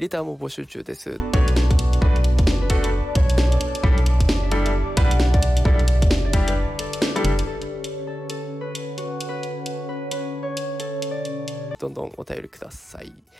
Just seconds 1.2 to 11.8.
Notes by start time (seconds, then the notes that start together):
Already playing: B3 D4 F#4 A4 D5 A5
1.33 B1 A3 D4 F#4 B4 C#5, kick, closed hi-hat
1.48 closed hi-hat
1.56 snare
1.70 F#4, kick, closed hi-hat
1.79 closed hi-hat
1.93 closed hi-hat
2.02 B1 A3 D4 F#4 B4, kick
2.16 closed hi-hat
2.24 closed hi-hat
2.39 F#1, kick, closed hi-hat
2.47 snare
2.62 B4
2.70 A3 D4 F#4 A4, kick, closed hi-hat
2.84 B4, closed hi-hat
3.15 B1 C#5, kick, closed hi-hat
3.30 closed hi-hat
3.38 snare
3.52 A4, closed hi-hat
3.61 D3, closed hi-hat
3.75 closed hi-hat
3.79 G4 E5
3.83 B1 G3 D4 E4 A4 E5, kick
3.98 closed hi-hat
4.06 closed hi-hat
4.20 F#1, kick, closed hi-hat
4.29 snare
4.43 E5
4.52 G3 D4 E4 A4, closed hi-hat
4.66 E5, closed hi-hat
4.97 B1 G3 D4 E4 B4 F#5, kick, closed hi-hat
5.11 closed hi-hat
5.20 snare
5.34 D5, kick, closed hi-hat
5.43 closed hi-hat
5.57 closed hi-hat
5.65 B1 G3 D4 E4 A4 D5, kick
5.79 closed hi-hat
5.88 closed hi-hat
6.02 F#1, kick, closed hi-hat
6.11 snare
6.25 D5, cross-stick
6.33 G3 D4 E4 G4, kick, closed hi-hat
6.48 B4, cross-stick, closed hi-hat
6.79 A4, closed hi-hat
6.93 closed hi-hat
7.02 snare
7.16 G3 D4 E4 G4 A4, closed hi-hat
7.24 F#1, closed hi-hat
7.39 closed hi-hat
7.47 C#4 A4 C#5
7.59 B4, closed hi-hat
7.72 F#5
7.84 closed hi-hat
8.07 A4
8.30 A4, closed hi-hat
8.61 B4
8.75 closed hi-hat
8.98 F#4, closed hi-hat
9.20 closed hi-hat
9.29 B4
9.43 closed hi-hat
9.66 closed hi-hat
9.89 B4
10.11 B4, closed hi-hat
10.43 C#5
10.57 closed hi-hat
10.80 A4, closed hi-hat
10.88 B2
11.02 closed hi-hat
11.10 G4 D5
11.18 E5
11.25 closed hi-hat
11.48 closed hi-hat
11.71 D5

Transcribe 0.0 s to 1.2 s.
レターも募集中です。